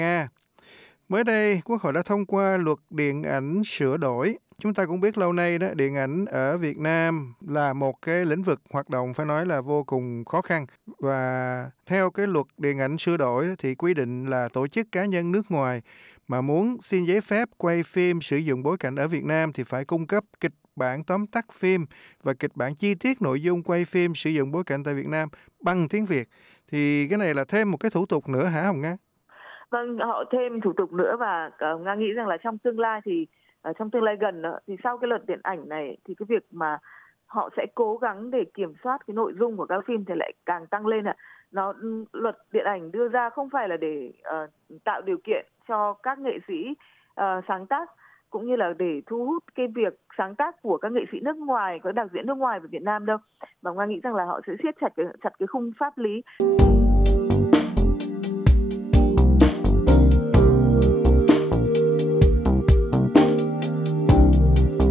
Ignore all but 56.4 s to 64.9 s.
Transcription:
Already playing: fm electric piano F3 G#3 A#3 C4 G4
56.59 analog synth bass G1, fm electric piano F3 G3 A#3 D4 G4, kick, closed hi-hat
57.06 closed hi-hat
57.30 analog synth bass G1, closed hi-hat
57.53 snare, closed hi-hat
57.77 analog synth bass F1, closed hi-hat
58.00 closed hi-hat
58.23 closed hi-hat
58.47 kick, closed hi-hat
58.71 closed hi-hat
58.93 fm electric piano F3 G3 A#3 D4 G4, kick, closed hi-hat
59.17 analog synth bass C2, closed hi-hat
59.40 snare, closed hi-hat
59.64 analog synth bass G1, closed hi-hat
59.87 analog synth bass C2, fm electric piano D#3 A#3 C4 D4 A#4, closed hi-hat
60.11 closed hi-hat
60.33 analog synth bass C2, fm electric piano D#3 A#3 C4 D4 G4, kick, closed hi-hat
60.82 closed hi-hat
61.05 analog synth bass C2, closed hi-hat
61.28 snare, closed hi-hat
61.51 analog synth bass A#1, closed hi-hat
61.75 closed hi-hat
61.99 closed hi-hat
62.22 analog synth bass C2, kick, closed hi-hat
62.45 analog synth bass C2, closed hi-hat
62.68 kick, closed hi-hat
62.92 analog synth bass C2, closed hi-hat
63.15 fm electric piano D#3 A#3 C4 D4 G4, snare, closed hi-hat
63.38 closed hi-hat
63.62 closed hi-hat
63.86 closed hi-hat
64.08 analog synth bass C2, fm electric piano D#3 A#3 C4 D4 G4, kick, closed hi-hat
64.33 closed hi-hat
64.56 closed hi-hat
64.79 analog synth bass C2, closed hi-hat

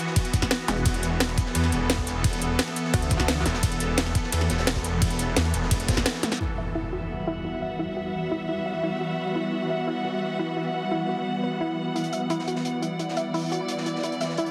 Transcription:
Already playing: synth drone E3 B3 F#4
0.07 snare
0.16 kick, closed hi-hat, ride
0.25 closed hi-hat
0.34 kick, closed hi-hat
0.42 kick, snare
0.51 snare, closed hi-hat, ride
0.68 wobble bass E1, snare, closed hi-hat
0.77 closed hi-hat
0.85 detuned saw bass E1, synth drone A4, kick, closed hi-hat, ride
0.94 closed hi-hat
1.03 closed hi-hat
1.20 snare, closed hi-hat, ride
1.29 snare
1.38 kick, closed hi-hat
1.46 snare
1.55 detuned saw bass E2, closed hi-hat, ride
1.64 snare
1.72 detuned saw bass E1, closed hi-hat
1.90 snare, closed hi-hat, ride
1.98 kick, snare
2.07 detuned saw bass E1, closed hi-hat
2.24 kick, closed hi-hat, open hi-hat, ride
2.33 closed hi-hat
2.42 closed hi-hat
2.59 snare, closed hi-hat, ride
2.68 snare
2.76 closed hi-hat
2.85 snare
2.94 wobble bass D2, kick, closed hi-hat, ride
3.02 closed hi-hat
3.10 kick, snare, closed hi-hat
3.20 kick, snare
3.28 snare, closed hi-hat, ride
3.37 snare
3.46 detuned saw bass E1, snare, closed hi-hat
3.54 snare, closed hi-hat
3.63 detuned saw bass E1, kick, closed hi-hat, ride
3.72 closed hi-hat
3.80 closed hi-hat
3.97 snare, closed hi-hat, ride
4.06 snare
4.15 kick, closed hi-hat
4.23 snare
4.32 detuned saw bass E2, closed hi-hat, ride
4.41 snare
4.50 detuned saw bass E1, snare, closed hi-hat
4.58 snare, closed hi-hat
4.67 snare, closed hi-hat, ride
4.75 kick, snare, closed hi-hat
4.84 detuned saw bass E1, closed hi-hat
5.02 kick, closed hi-hat, open hi-hat, ride
5.11 closed hi-hat
5.19 closed hi-hat
5.36 detuned saw bass E2, snare, closed hi-hat, ride
5.45 snare
5.54 detuned saw bass E1, closed hi-hat
5.63 snare
5.71 kick, closed hi-hat, ride
5.80 closed hi-hat
5.88 kick, snare, closed hi-hat
5.93 snare, closed hi-hat
5.97 kick, snare, closed hi-hat
6.06 snare, closed hi-hat, ride
6.14 closed hi-hat
6.23 snare, closed hi-hat, high tom
6.31 snare, closed hi-hat
6.40 synth drone E3 B3 F#4, string section B3, synth pluck E4, impact
6.58 synth pluck E5
6.75 string section G3, synth pluck E4
6.85 string section E5
6.93 synth pluck F#4
7.09 string section F#5
7.27 synth pluck E4
7.45 synth pluck E4
7.62 synth pluck E5
7.79 synth pluck E4
7.97 synth pluck F#4
8.31 synth pluck E4
8.49 synth pluck E4
8.66 synth pluck E5
8.83 synth pluck E4
9.01 synth pluck F#4
9.35 synth pluck E4
9.53 synth pluck E4
9.70 synth pluck E5
9.87 synth pluck E4
10.05 synth pluck F#4
10.39 synth pluck E4
10.57 synth pluck E4
10.74 synth pluck E5
10.91 synth pluck E4
11.09 synth pluck F#4
11.43 synth pluck B4
11.61 synth pluck E4
11.95 synth drone E4, synth pluck E4, closed hi-hat
12.04 closed hi-hat
12.13 synth pluck E5, closed hi-hat
12.30 synth pluck E4, closed hi-hat
12.39 snare
12.47 synth pluck F#4, closed hi-hat
12.56 snare
12.65 closed hi-hat
12.73 string section D5
12.82 synth pluck E4, closed hi-hat
12.99 synth pluck E4, closed hi-hat
13.09 snare
13.17 synth pluck E5, closed hi-hat
13.34 synth pluck E4, open hi-hat
13.52 synth pluck F#4, closed hi-hat
13.68 closed hi-hat
13.78 snare
13.86 synth pluck E4, closed hi-hat
13.96 snare
14.03 synth pluck E4, closed hi-hat
14.12 closed hi-hat
14.21 synth pluck E5, snare, closed hi-hat
14.30 snare
14.37 synth pluck E4, closed hi-hat
14.46 closed hi-hat

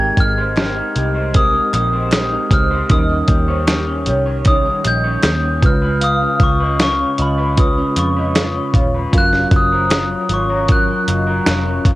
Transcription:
Already playing: tine electric piano G#3 C4 G4 A#4, clean electric guitar G#3 A#4, vibraphone G5, glockenspiel G#6
0.00 clean electric guitar D#4
0.17 picked electric bass G#1, clean electric guitar G4, glockenspiel F6, kick, closed hi-hat
0.37 clean electric guitar C5, vibraphone D#5
0.56 clean electric guitar G4, snare, clap, closed hi-hat
0.76 clean electric guitar D#4
0.95 picked electric bass C2, clean electric guitar G4, vibraphone D#5, closed hi-hat
1.15 clean electric guitar C5
1.34 tine electric piano G#3 C4 G4 A#4, clean electric guitar G#3, vibraphone C5, glockenspiel D#6, kick, closed hi-hat
1.53 clean electric guitar D#4
1.73 picked electric bass A#1, clean electric guitar G4, glockenspiel D#6, clap, closed hi-hat
1.93 clean electric guitar C5, vibraphone D#5
2.12 clean electric guitar G4, snare, clap, closed hi-hat
2.32 clean electric guitar D#4
2.51 picked electric bass C#2, clean electric guitar G4, vibraphone C5, glockenspiel F6, kick, closed hi-hat
2.70 clean electric guitar C5
2.89 picked electric bass D#2, clean electric guitar D#3, tine electric piano F3 C#4 D#4 A#4, vibraphone D#5, glockenspiel D#6, kick, closed hi-hat
2.96 tine electric piano G3
3.09 clean electric guitar C#4
3.28 picked electric bass D#2, clean electric guitar G4, kick, closed hi-hat
3.48 vibraphone C5, clean electric guitar C#5
3.67 clean electric guitar G4, snare, clap, closed hi-hat
3.87 clean electric guitar C#4
4.06 picked electric bass C2, clean electric guitar G4, vibraphone C#5, closed hi-hat
4.26 clean electric guitar C#5
4.45 clean electric guitar D#3, tine electric piano G3 C#4 D#4 C#5, glockenspiel D#6, kick, closed hi-hat
4.65 clean electric guitar C#4
4.84 picked electric bass A#1, clean electric guitar G4, vibraphone D#5, glockenspiel G6, clap, closed hi-hat
5.04 clean electric guitar C#5
5.23 picked electric bass D#2, clean electric guitar G4, snare, clap, closed hi-hat
5.44 clean electric guitar C#4
5.61 picked electric bass C#2, clean electric guitar C#3, tine electric piano G#3 C#4 F4 B4, kick, closed hi-hat
5.66 glockenspiel F6
5.82 clean electric guitar B4
6.01 clean electric guitar C#3, vibraphone F5, glockenspiel D#6, closed hi-hat
6.22 clean electric guitar C#4
6.40 picked electric bass C#2, clean electric guitar F4, glockenspiel C#6, kick, closed hi-hat
6.60 clean electric guitar B4, vibraphone D#5
6.79 clean electric guitar F4, glockenspiel C#6, snare, clap, closed hi-hat
6.99 clean electric guitar C#4
7.18 picked electric bass C#2, clean electric guitar F4, vibraphone D#5, closed hi-hat
7.22 glockenspiel B5
7.38 clean electric guitar B4
7.56 clean electric guitar C#3, tine electric piano G#3 C#4 F4 B4, vibraphone C#5, kick, closed hi-hat
7.60 glockenspiel D#6
7.77 clean electric guitar C#4
7.96 picked electric bass F2, clean electric guitar F4, glockenspiel C#6, clap, closed hi-hat
8.16 clean electric guitar B4, vibraphone D#5
8.36 clean electric guitar F4, snare, clap, closed hi-hat
8.55 clean electric guitar C#4
8.74 picked electric bass D#1, clean electric guitar F4, vibraphone C#5, kick, closed hi-hat
8.94 clean electric guitar B4
9.12 picked electric bass F#1, tine electric piano F#3 C#4 F4 A#4, clean electric guitar F#3, vibraphone F5, kick, closed hi-hat
9.18 glockenspiel F#6
9.33 clean electric guitar C#4, snare
9.51 picked electric bass F#1, clean electric guitar F4, kick, closed hi-hat
9.56 glockenspiel D#6
9.72 clean electric guitar A#4, vibraphone C5
9.91 clean electric guitar F4, snare, clap, closed hi-hat
10.11 clean electric guitar C#4
10.29 picked electric bass G#1, clean electric guitar F4, vibraphone C#5, closed hi-hat
10.34 glockenspiel C#6
10.50 clean electric guitar A#4
10.68 tine electric piano F#3 C#4 F4 A#4, clean electric guitar F#3, kick, closed hi-hat
10.72 glockenspiel F#6
10.89 clean electric guitar C#4
11.08 picked electric bass F#1, clean electric guitar F4, clap, closed hi-hat
11.27 clean electric guitar A#4
11.46 picked electric bass F1, clean electric guitar F4, snare, clap, closed hi-hat
11.66 clean electric guitar C#4
11.85 picked electric bass F#1, clean electric guitar F4, kick, closed hi-hat

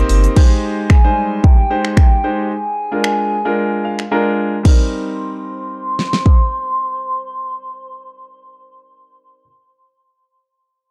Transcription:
Already playing: grand piano A#3 C4 D#4 G4 C5
0.09 analog synth bass G1, open hi-hat, shaker
0.24 closed hi-hat, shaker
0.36 grand piano G#3 D#4 G4 C5, kick, crash
0.90 soft synth lead G#5, finger snap, kick
1.04 grand piano G3 G#3 D#4 C5
1.43 soft synth lead G5, kick
1.70 grand piano G#3 D#4 G4 C5
1.85 finger snap
1.97 soft synth lead G5, finger snap, kick
2.24 grand piano G#3 D#4 G4 C5
2.51 soft synth lead G#5
2.91 grand piano G#3 D4 F4 A#4
3.04 finger snap
3.45 grand piano G#3 D4 F4 A#4
3.85 grand piano F5
3.99 finger snap
4.11 grand piano G#3 D4 F4 A#4 A#5
4.63 grand piano G3 C4 D#4, soft synth lead C6, kick, crash
4.67 grand piano A#4
5.99 snare
6.13 snare
6.26 kick

